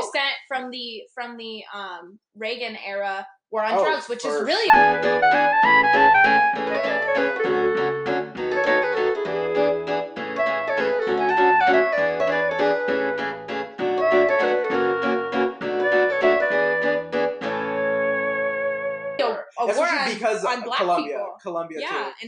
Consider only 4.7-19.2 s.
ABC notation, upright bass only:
X:1
M:3/4
L:1/8
Q:"Swing" 1/4=199
K:A
V:1 name="Upright bass" clef=bass
E,,6 | A,,,6 | A,,,6 | D,,2 C,,2 D,,2 |
^D,,6 | E,,6 | A,,,6 | D,,6 |
E,,6 | A,,,6 | B,,,6 | F,,,6 |
B,,,6 | E,,6 | A,,,6- | A,,,6 |]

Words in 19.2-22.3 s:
sure. a, a war on, because on of black Colombia, people. Colombia yeah, too.